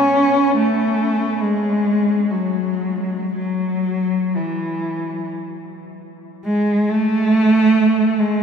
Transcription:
0, 0, Header, 1, 2, 480
1, 0, Start_track
1, 0, Tempo, 500000
1, 8083, End_track
2, 0, Start_track
2, 0, Title_t, "Cello"
2, 0, Program_c, 0, 42
2, 0, Note_on_c, 0, 61, 79
2, 539, Note_on_c, 0, 57, 76
2, 547, Note_off_c, 0, 61, 0
2, 1334, Note_off_c, 0, 57, 0
2, 1354, Note_on_c, 0, 56, 69
2, 2215, Note_on_c, 0, 54, 57
2, 2239, Note_off_c, 0, 56, 0
2, 3185, Note_off_c, 0, 54, 0
2, 3196, Note_on_c, 0, 54, 63
2, 4173, Note_off_c, 0, 54, 0
2, 4182, Note_on_c, 0, 52, 45
2, 5153, Note_off_c, 0, 52, 0
2, 6192, Note_on_c, 0, 56, 79
2, 6584, Note_off_c, 0, 56, 0
2, 6616, Note_on_c, 0, 57, 89
2, 7867, Note_off_c, 0, 57, 0
2, 7875, Note_on_c, 0, 56, 83
2, 8083, Note_off_c, 0, 56, 0
2, 8083, End_track
0, 0, End_of_file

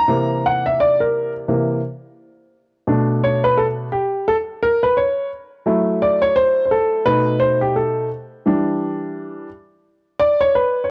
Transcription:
0, 0, Header, 1, 2, 480
1, 0, Start_track
1, 0, Key_signature, 2, "minor"
1, 0, Tempo, 697674
1, 57, Time_signature, 4, 2, 24, 8
1, 7499, End_track
2, 0, Start_track
2, 0, Title_t, "Grand piano"
2, 0, Program_c, 0, 0
2, 0, Note_on_c, 0, 82, 105
2, 52, Note_on_c, 0, 48, 58
2, 55, Note_on_c, 0, 52, 51
2, 60, Note_on_c, 0, 58, 65
2, 316, Note_off_c, 0, 82, 0
2, 316, Note_on_c, 0, 78, 89
2, 452, Note_off_c, 0, 78, 0
2, 453, Note_on_c, 0, 76, 84
2, 547, Note_off_c, 0, 76, 0
2, 551, Note_on_c, 0, 74, 93
2, 690, Note_off_c, 0, 74, 0
2, 690, Note_on_c, 0, 70, 66
2, 908, Note_off_c, 0, 70, 0
2, 1008, Note_off_c, 0, 48, 0
2, 1009, Note_off_c, 0, 52, 0
2, 1011, Note_off_c, 0, 58, 0
2, 1018, Note_on_c, 0, 48, 51
2, 1019, Note_on_c, 0, 52, 49
2, 1021, Note_on_c, 0, 58, 57
2, 1234, Note_off_c, 0, 48, 0
2, 1234, Note_off_c, 0, 52, 0
2, 1235, Note_off_c, 0, 58, 0
2, 1975, Note_on_c, 0, 47, 59
2, 1978, Note_on_c, 0, 57, 54
2, 1985, Note_on_c, 0, 62, 64
2, 2226, Note_on_c, 0, 73, 89
2, 2354, Note_off_c, 0, 73, 0
2, 2366, Note_on_c, 0, 71, 90
2, 2460, Note_on_c, 0, 69, 85
2, 2464, Note_off_c, 0, 71, 0
2, 2513, Note_off_c, 0, 69, 0
2, 2669, Note_off_c, 0, 47, 0
2, 2670, Note_off_c, 0, 57, 0
2, 2674, Note_off_c, 0, 62, 0
2, 2698, Note_on_c, 0, 67, 79
2, 2921, Note_off_c, 0, 67, 0
2, 2944, Note_on_c, 0, 69, 95
2, 2997, Note_off_c, 0, 69, 0
2, 3183, Note_on_c, 0, 70, 93
2, 3324, Note_on_c, 0, 71, 83
2, 3326, Note_off_c, 0, 70, 0
2, 3420, Note_on_c, 0, 73, 78
2, 3422, Note_off_c, 0, 71, 0
2, 3642, Note_off_c, 0, 73, 0
2, 3894, Note_on_c, 0, 54, 58
2, 3898, Note_on_c, 0, 57, 59
2, 3904, Note_on_c, 0, 64, 69
2, 4142, Note_on_c, 0, 74, 87
2, 4277, Note_on_c, 0, 73, 95
2, 4286, Note_off_c, 0, 74, 0
2, 4374, Note_on_c, 0, 72, 100
2, 4379, Note_off_c, 0, 73, 0
2, 4568, Note_off_c, 0, 72, 0
2, 4578, Note_on_c, 0, 72, 54
2, 4618, Note_off_c, 0, 72, 0
2, 4618, Note_on_c, 0, 69, 87
2, 4828, Note_off_c, 0, 54, 0
2, 4830, Note_off_c, 0, 57, 0
2, 4833, Note_off_c, 0, 64, 0
2, 4855, Note_on_c, 0, 71, 101
2, 4858, Note_on_c, 0, 47, 51
2, 4863, Note_on_c, 0, 57, 54
2, 4865, Note_off_c, 0, 69, 0
2, 4866, Note_on_c, 0, 63, 69
2, 5079, Note_off_c, 0, 71, 0
2, 5089, Note_on_c, 0, 72, 91
2, 5225, Note_off_c, 0, 72, 0
2, 5237, Note_on_c, 0, 67, 81
2, 5339, Note_off_c, 0, 67, 0
2, 5339, Note_on_c, 0, 69, 76
2, 5550, Note_off_c, 0, 47, 0
2, 5553, Note_off_c, 0, 57, 0
2, 5554, Note_off_c, 0, 63, 0
2, 5561, Note_off_c, 0, 69, 0
2, 5818, Note_on_c, 0, 52, 65
2, 5822, Note_on_c, 0, 55, 58
2, 5826, Note_on_c, 0, 62, 69
2, 6510, Note_off_c, 0, 52, 0
2, 6512, Note_off_c, 0, 55, 0
2, 6514, Note_off_c, 0, 62, 0
2, 7015, Note_on_c, 0, 74, 104
2, 7159, Note_on_c, 0, 73, 97
2, 7162, Note_off_c, 0, 74, 0
2, 7260, Note_off_c, 0, 73, 0
2, 7260, Note_on_c, 0, 71, 86
2, 7458, Note_on_c, 0, 73, 60
2, 7465, Note_off_c, 0, 71, 0
2, 7498, Note_off_c, 0, 73, 0
2, 7499, End_track
0, 0, End_of_file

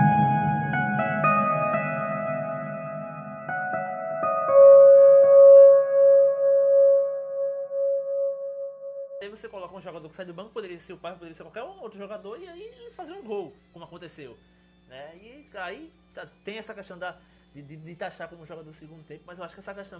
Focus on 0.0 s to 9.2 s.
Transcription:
0, 0, Header, 1, 2, 480
1, 0, Start_track
1, 0, Key_signature, 4, "minor"
1, 0, Tempo, 500000
1, 1183, Time_signature, 4, 2, 24, 8
1, 8844, End_track
2, 0, Start_track
2, 0, Title_t, "Harp"
2, 0, Program_c, 0, 46
2, 0, Note_on_c, 0, 78, 76
2, 0, Note_on_c, 0, 80, 85
2, 697, Note_off_c, 0, 78, 0
2, 701, Note_on_c, 0, 78, 75
2, 946, Note_on_c, 0, 76, 80
2, 1184, Note_off_c, 0, 80, 0
2, 1186, Note_on_c, 0, 75, 96
2, 1244, Note_off_c, 0, 76, 0
2, 1663, Note_on_c, 0, 76, 86
2, 1721, Note_off_c, 0, 75, 0
2, 2245, Note_off_c, 0, 78, 0
2, 3317, Note_off_c, 0, 76, 0
2, 3346, Note_on_c, 0, 78, 75
2, 3582, Note_on_c, 0, 76, 77
2, 4058, Note_on_c, 0, 75, 81
2, 4115, Note_off_c, 0, 76, 0
2, 4303, Note_on_c, 0, 73, 77
2, 4889, Note_off_c, 0, 78, 0
2, 5020, Note_off_c, 0, 73, 0
2, 5024, Note_on_c, 0, 73, 80
2, 5770, Note_off_c, 0, 75, 0
2, 6859, Note_off_c, 0, 73, 0
2, 8844, End_track
0, 0, End_of_file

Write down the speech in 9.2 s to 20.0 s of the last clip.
Aí você coloca um jogador que sai do banco, poderia ser o pai, poderia ser qualquer outro jogador, e aí fazer um gol, como aconteceu. Né? E aí tá- tem essa questão da, de, de, de taxar como jogador do segundo tempo, mas eu acho que essa questão